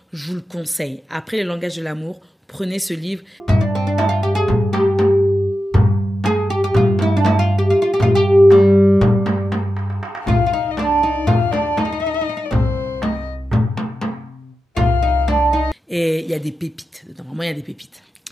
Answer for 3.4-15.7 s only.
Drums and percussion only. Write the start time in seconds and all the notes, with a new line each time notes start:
3.48 frame drum, darbuka dum
3.61 darbuka ka
3.99 darbuka tek, frame drum
4.48 frame drum, darbuka dum
4.62 darbuka ka
4.73 darbuka tek, frame drum
4.99 darbuka tek, frame drum
5.74 frame drum, darbuka dum
5.87 darbuka ka
6.24 darbuka tek, frame drum
6.74 frame drum, darbuka dum
6.88 darbuka ka
6.99 darbuka tek, frame drum
7.25 darbuka tek, frame drum
8.00 frame drum, darbuka dum
8.50 darbuka tek, frame drum
8.77 darbuka ka
9.01 frame drum, darbuka dum
9.15 darbuka ka
9.26 darbuka tek, frame drum
9.52 darbuka tek, frame drum
9.77 darbuka tek
9.90 darbuka ka
10.03 darbuka tek
10.15 darbuka ka
10.27 frame drum, darbuka dum
10.77 darbuka tek, frame drum
11.27 frame drum, darbuka dum
11.41 darbuka ka
11.53 darbuka tek, frame drum
11.77 darbuka tek, frame drum
12.52 darbuka dum, frame drum
13.02 darbuka tek, frame drum
13.27 darbuka ka
13.51 darbuka dum, frame drum
13.65 darbuka ka
13.77 darbuka tek, frame drum
14.01 darbuka tek, frame drum
14.77 frame drum, darbuka dum
15.28 darbuka tek, frame drum